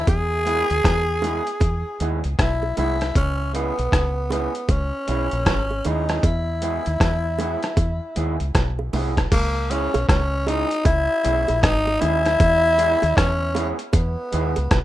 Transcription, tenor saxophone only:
0.09 G#4
2.40 E4
2.78 E4
3.17 C#4
3.55 B3
4.32 B3
4.71 C#4
5.87 D#4
6.25 E4
9.33 A#3
9.71 C#4
10.09 C#4
10.48 D#4
10.86 E4
11.63 D#4
12.01 E4
13.17 C#4
13.94 B3

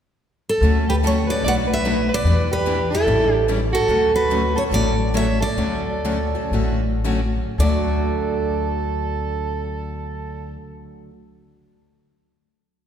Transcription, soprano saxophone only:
0.89 G4
1.03 A4
1.27 B4
1.44 D5
1.67 B4
2.09 B4
2.51 G4
2.90 E4
3.30 D4
3.73 F#4
4.14 F#4
4.56 A4
4.69 A4
5.14 C#5
5.40 A4
7.59 A4

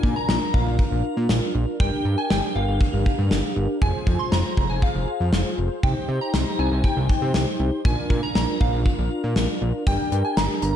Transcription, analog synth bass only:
0.03 A#2
0.29 A#1
0.54 A#1
0.67 A#1
0.92 A#1
1.17 A#2
1.30 A#1
1.55 A#1
1.80 G1
2.05 G2
2.30 G1
2.56 G1
2.68 G1
2.93 G1
3.19 G2
3.31 G1
3.56 G1
3.82 F1
4.07 F2
4.32 F1
4.57 F1
4.70 F1
4.95 F1
5.20 F2
5.33 F1
5.58 F1
5.83 C2
6.09 C3
6.34 C2
6.59 C2
6.72 C2
6.97 C2
7.22 C3
7.35 C2
7.60 C2
7.85 A#1
8.10 A#2
8.35 A#1
8.61 A#1
8.73 A#1
8.98 A#1
9.24 A#2
9.36 A#1
9.62 A#1
9.87 G1
10.12 G2
10.37 G1
10.62 G1

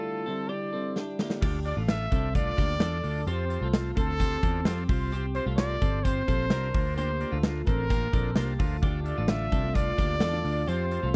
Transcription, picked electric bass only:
1.43 D2
1.77 A1
2.12 C2
2.59 D2
2.80 E2
3.04 D2
3.27 F2
3.61 C2
3.97 D2
4.43 E2
4.65 F2
4.89 C2
5.46 C2
5.82 G1
6.28 A#1
6.51 C2
6.74 D2
7.33 D2
7.68 A1
8.14 A#1
8.37 C2
8.60 D2
8.83 D2
9.18 A1
9.52 C2
9.98 D2
10.22 E2
10.45 D2
10.68 F2
11.03 C2

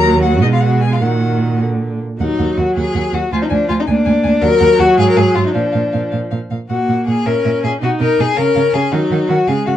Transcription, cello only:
Already playing: D#2
0.42 B2
1.01 A#2
2.20 D#2
2.39 D#2
2.58 D#2
2.77 D#2
2.95 D#2
3.13 D#2
3.32 D2
3.51 D2
3.69 D2
3.88 D2
4.06 D2
4.24 D2
4.42 D#2
4.61 D#2
4.80 D#2
4.98 G#2
5.17 G#2
5.36 G#2
5.55 A#2
5.74 A#2
5.94 A#2
6.13 A#2
6.31 A#2
6.51 A#2
6.70 A#2
6.89 A#2
7.07 A#2
7.26 A#2
7.45 A#2
7.64 A#2
7.82 B2
8.00 B2
8.19 B2
8.38 C#3
8.56 C#3
8.74 C#3
8.92 D#3
9.11 D#3
9.29 D#3
9.48 C#3
9.68 C#3

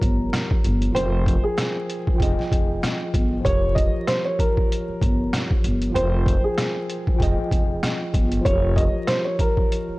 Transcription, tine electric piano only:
Already playing: F3 F4 G4 A#4 C#5
0.90 F3 F4
0.95 A#4 G5
0.99 C5
2.14 F3 F4
2.18 G#4 G5
2.23 D#5
3.40 F3 F4
3.45 G4 A#4
3.49 C#5
5.90 F3 F4
5.94 A#4 G5
5.99 C5
7.14 F3 F4
7.18 G#4 G5
7.23 D#5
8.41 F3 F4
8.45 G4 A#4
8.49 C#5

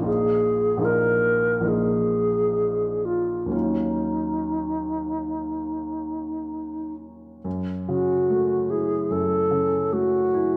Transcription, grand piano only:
0.00 A#1 F3 A#3 D#4
0.04 F4
0.77 A#1 F3 A#3
0.81 D#4 F4
1.60 A#1 F3 A#3
1.65 D#4 F4
3.46 D#2 F#3 A#3
3.50 C#4 F4
7.44 F#2
7.88 C#3
8.30 A3
8.71 E4
9.10 F#2
9.51 C#3
9.93 A3
10.34 E4

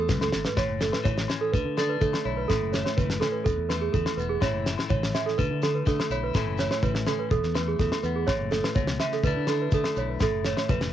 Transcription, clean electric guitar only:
Already playing: A3 E4
0.09 F#2
0.33 G#2
0.57 A2
0.81 A3
1.04 E3
1.29 C#4
1.55 D3
1.79 D4
2.01 A3
2.26 E4
2.51 A2
2.76 A3
2.99 E3
3.23 C#4
3.47 E2
3.71 A3
3.95 E3
4.20 B3
4.42 A2 E3 A3 C#4 E4
4.67 A3
4.89 E3
5.15 C#4
5.39 D3
5.86 A3
6.11 E4
6.35 A2 E3 A3 C#4 E4
6.60 A3
6.83 E3
7.07 C#4
7.30 E2
7.55 A3
7.80 E3
8.05 B3
8.28 A2
8.52 A3
8.76 B2
9.02 C#3
9.25 D3 A3 D4 E4
9.51 D4
9.74 A3
9.99 E4
10.23 A2
10.47 A3
10.70 E3

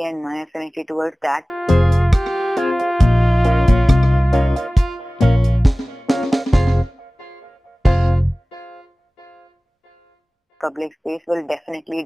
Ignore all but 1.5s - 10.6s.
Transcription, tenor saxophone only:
1.69 G#4
2.13 F4
3.01 D#4
3.68 C#4
3.89 D#4
4.33 D#4
4.77 F4
5.21 C#4
6.53 F4
7.85 F4

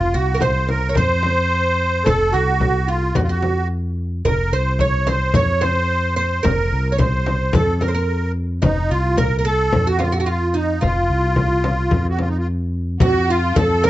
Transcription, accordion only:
Already playing: F4
0.14 F#4
0.41 C5
0.68 A#4
0.96 C5
2.04 A4
2.32 F#4
2.87 F4
3.15 F#4
3.23 F4
3.31 F#4
4.27 A#4
4.53 C5
4.81 C#5
5.09 C5
5.35 C#5
5.61 C5
6.16 C5
6.43 A#4
6.92 C#5
6.99 C5
7.55 A4
7.81 A#4
8.63 D#4
8.89 F4
9.18 A#4
9.38 A#4
9.46 A4
9.88 F#4
10.00 F4
10.16 F#4 A4
10.22 F#4
10.29 F4
10.56 D#4
10.84 F4
12.09 F#4
12.20 F4
12.28 D#4
12.39 F4
13.03 F#4
13.30 F4
13.57 A4
13.84 A#4

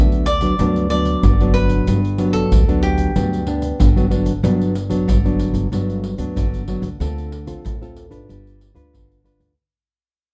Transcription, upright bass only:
Already playing: D2
0.60 D2
1.23 G1
1.88 G1
2.52 D2
3.16 D2
3.80 G1
4.44 G1
5.08 G1
5.54 G1
5.72 G1
6.18 D2
6.36 G1
6.82 D2
7.00 D2
7.65 D2
8.11 G#1
8.29 G1
8.75 D2
8.94 G1
9.40 D2

